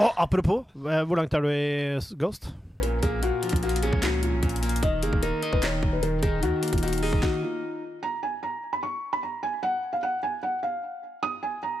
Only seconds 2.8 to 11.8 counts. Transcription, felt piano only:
2.83 A#4
3.03 G#4
3.22 F#4
3.52 F4
3.63 F#4
3.83 G#4
4.03 F#4
4.23 F4
4.83 D#5
5.03 G#4
5.23 A#4
5.53 B4
5.63 C#5
5.93 B4
6.03 A#4
6.22 G#4
6.43 F#4
6.73 F4
6.83 F#4
7.03 G#4
7.23 F#4
7.43 F4
8.03 A#5
8.23 G#5
8.43 A#5
8.73 B5
8.83 C#6
9.13 B5
9.23 A#5
9.43 G#5
9.63 F#5
9.93 F5
10.03 F#5
10.23 G#5
10.43 F#5
10.63 F5
11.23 D#6
11.43 G#5
11.63 A#5

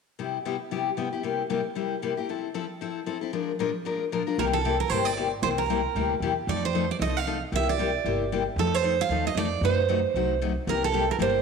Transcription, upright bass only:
4.38 C2
4.90 G1
5.42 C2
5.95 D2
6.20 E2
6.47 F2
7.00 C2
7.52 C2
8.04 G1
8.56 F2
9.09 D#2
9.35 F2
9.61 F#2
10.14 C2
10.67 C2
11.19 G1

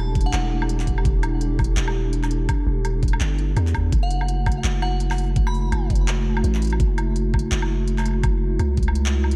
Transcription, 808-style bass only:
Already playing: E1
0.33 E1
1.05 E1
1.77 E1
2.67 E1
3.21 G1
3.57 E2
3.92 F#1
4.64 F#1
5.72 F#1
6.44 A1
6.80 F#1
7.52 F#1
8.60 C#2

